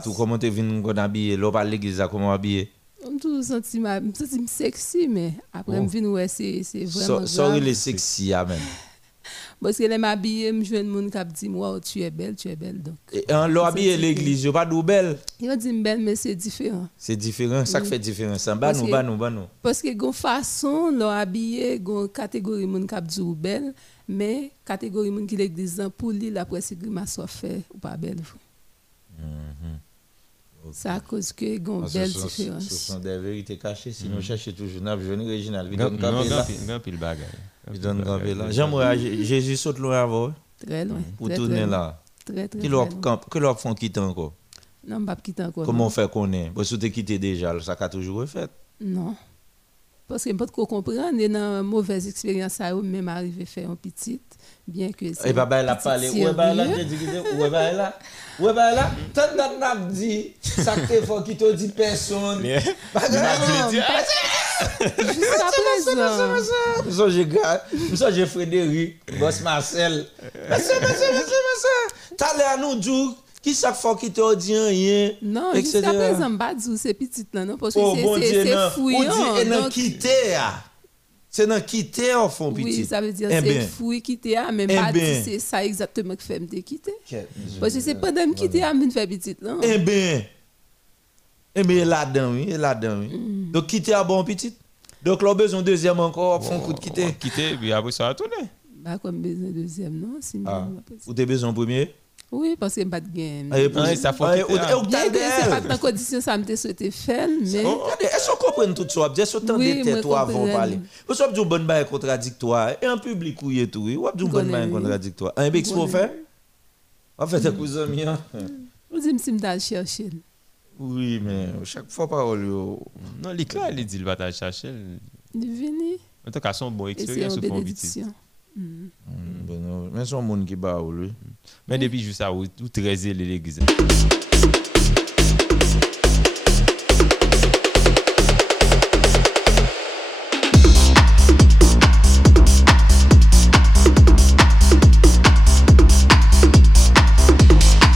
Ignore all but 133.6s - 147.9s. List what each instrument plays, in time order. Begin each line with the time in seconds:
133.68 kick, snare, closed hi-hat
133.79 analog synth bass G#1, closed hi-hat, percussion blips
133.89 analog synth bass G#1, snare, open hi-hat
134.00 closed hi-hat
134.11 kick, snare, closed hi-hat
134.22 closed hi-hat
134.32 analog synth bass G#1, snare, open hi-hat
134.43 closed hi-hat, percussion blips
134.54 kick, snare, closed hi-hat
134.64 closed hi-hat
134.75 analog synth bass D#1, snare, open hi-hat, percussion blips
134.86 closed hi-hat
134.97 kick, snare, closed hi-hat
135.07 closed hi-hat
135.18 analog synth bass G#1, snare, open hi-hat
135.29 closed hi-hat
135.39 kick, snare, closed hi-hat
135.50 analog synth bass G#1, closed hi-hat, percussion blips
135.61 analog synth bass G#1, snare, open hi-hat
135.72 closed hi-hat
135.82 kick, snare, closed hi-hat
135.93 closed hi-hat
136.04 analog synth bass G#1, kick, snare, open hi-hat
136.14 closed hi-hat
136.25 kick, snare, closed hi-hat
136.36 closed hi-hat
136.46 analog synth bass D#1, snare, open hi-hat
136.57 closed hi-hat
136.68 kick, snare, closed hi-hat
136.79 closed hi-hat
136.89 analog synth bass G#1, snare, open hi-hat
137.00 closed hi-hat, percussion blips
137.11 kick, snare, closed hi-hat
137.21 analog synth bass F1, snare, closed hi-hat, percussion blips
137.32 analog synth bass F1, snare, open hi-hat
137.43 snare, closed hi-hat
137.54 kick, snare, closed hi-hat
137.64 snare, closed hi-hat
137.75 analog synth bass F1, snare, open hi-hat
137.86 snare, closed hi-hat, percussion blips
137.97 kick, snare, closed hi-hat
138.07 snare, closed hi-hat
138.18 analog synth bass D#1, snare, open hi-hat, percussion blips
138.29 snare, closed hi-hat
138.39 kick, snare, closed hi-hat
138.50 snare, closed hi-hat
138.61 analog synth bass F1, snare, open hi-hat
138.72 snare, closed hi-hat
138.82 kick, snare, closed hi-hat
138.93 analog synth bass F1, snare, closed hi-hat, percussion blips
139.04 analog synth bass F1, snare, open hi-hat
139.14 snare, closed hi-hat
139.25 kick, snare, closed hi-hat
139.36 snare, closed hi-hat
139.47 analog synth bass F1, kick, snare, open hi-hat
139.57 snare, closed hi-hat
140.32 snare
140.43 snare
140.54 kick, closed hi-hat, crash
140.64 analog synth bass C2, closed hi-hat, percussion blips
140.75 analog synth bass C2, open hi-hat
140.86 closed hi-hat
140.97 kick, clap, closed hi-hat
141.07 closed hi-hat
141.18 analog synth bass C2, open hi-hat
141.29 closed hi-hat, percussion blips
141.39 kick, closed hi-hat
141.50 closed hi-hat
141.61 analog synth bass A#1, open hi-hat, percussion blips
141.72 closed hi-hat
141.82 kick, clap, closed hi-hat
141.93 closed hi-hat
142.04 analog synth bass C2, open hi-hat
142.14 closed hi-hat
142.25 kick, closed hi-hat
142.36 analog synth bass C2, closed hi-hat, percussion blips
142.47 analog synth bass C2, open hi-hat
142.57 closed hi-hat
142.68 kick, clap, closed hi-hat
142.79 closed hi-hat
142.89 analog synth bass C2, open hi-hat
143.00 closed hi-hat
143.11 kick, closed hi-hat
143.22 closed hi-hat
143.32 analog synth bass A#1, open hi-hat
143.43 closed hi-hat
143.54 kick, clap, closed hi-hat
143.64 closed hi-hat
143.75 analog synth bass C2, open hi-hat
143.86 closed hi-hat, percussion blips
143.97 kick, closed hi-hat
144.07 analog synth bass C2, closed hi-hat, percussion blips
144.18 analog synth bass C2, open hi-hat
144.29 closed hi-hat
144.39 kick, clap, closed hi-hat
144.50 closed hi-hat
144.61 analog synth bass C2, open hi-hat
144.72 closed hi-hat, percussion blips
144.82 kick, closed hi-hat
144.93 closed hi-hat
145.04 analog synth bass A#1, open hi-hat, percussion blips
145.14 closed hi-hat
145.25 kick, clap, closed hi-hat
145.36 closed hi-hat
145.46 analog synth bass C2, open hi-hat
145.57 closed hi-hat
145.68 kick, closed hi-hat
145.79 analog synth bass C2, closed hi-hat, percussion blips
145.89 analog synth bass C2, open hi-hat
146.00 closed hi-hat
146.11 kick, clap, closed hi-hat
146.22 closed hi-hat
146.32 analog synth bass C2, open hi-hat
146.43 closed hi-hat, percussion blips
146.54 kick, closed hi-hat
146.64 closed hi-hat
146.75 analog synth bass A#1, open hi-hat
146.86 closed hi-hat
146.97 kick, clap, closed hi-hat
147.07 closed hi-hat
147.18 analog synth bass C2, open hi-hat
147.29 closed hi-hat, percussion blips
147.39 kick, closed hi-hat, ride
147.50 analog synth bass G#1, closed hi-hat, percussion blips
147.61 analog synth bass G#1, open hi-hat, ride
147.72 closed hi-hat
147.82 kick, clap, closed hi-hat, ride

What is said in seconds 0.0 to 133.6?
tout. Comment tu viens habillé on parle de l'église comment habillé Je me sexy, mais après, Oh. je me ouais, c'est vraiment Sorry les sexy, amen. Parce que les m'habiller, je vois qui disent, wow, tu es belle, tu es belle. Donc, Et en là, habillé l'église, yo pas d'où belle. ils disent belle, mais c'est différent. C'est différent, ça qui Oui. fait différence. Parce nous, que- bah nous, nous. Parce que gon façon gon catégorie moun k'ap di ou belle, mais catégorie moun qui l'église an, pour lui c'est grimace soit fait ou pas belle. C'est à cause que gon Parce que belle ce sont- Ce différence. sont des vérités cachées. Si nous Mhm. cherchons toujours, nous avons original. Grand- Il donne camper là. J'aimerais Jésus saute loin avant. Très loin. Pour tourner là. Très très loin. que leur font quitter encore? Non, pas quitter encore. Comment fait qu'on est? Parce que tu quitté déjà, ça a toujours refait. Non. Parce que je ne peux pas comprendre, et dans une mauvaise expérience, ça a même arrivé à faire un petit, bien que c'est. Et papa, elle a parlé. Ouais, bah, elle a ouais, bah, elle a. Ouais, bah, elle a. Tant n'a dit, ça fort qui te dit personne. Bah, Non, Jusqu'à présent. Ça, j'ai gars, ça, j'ai Frédéric, boss Marcel. Monsieur, monsieur, monsieur, monsieur. T'as l'air à nous dire, fois qui te Non, etc. c'est petit là, non, que Oh, Ou donc- quitter, ah. C'est dans quitter, au fond, petit. Oui, ça veut dire Eh c'est bien. fouille quitter, ah, mais Eh pas c'est ça exactement que fait me quitter. Parce que c'est que me quitter, ah, me faire petit là. Eh bien, eh bien, là-dedans, oui, là-dedans, oui. Mm. Donc, quitter à bon petit. Donc, là, besoin deuxième encore, font coup de quitter. Quitter, puis après ça va tourner. Bah, comme besoin deuxième, non? Si Ah. Ou t'es besoin premier? Oui, parce que pas de game. Ah, et pour- Ouais, ça ou- ou que c'est pas dans condition ça me souhaité faire, mais. Oh, regardez, Est-ce qu'on comprend tout ça? Oui, de tête, moi, toi, avant de parler. Vous savez, du bon bail contradictoire. Et en public, oui, et tout. oui. Ou du bon Connais, bail oui. contradictoire. Un faut Connais. faire? En fait, un cousin mien. Je dis, je me chercher. Oui, mais chaque fois, parole. Non, l'éclat, il dit, il va chercher. Divini. En tout cas, son bon expérience. Mm, bon, non, Mais son monde qui bat, lui. Mais depuis juste ça, ou ou l'église.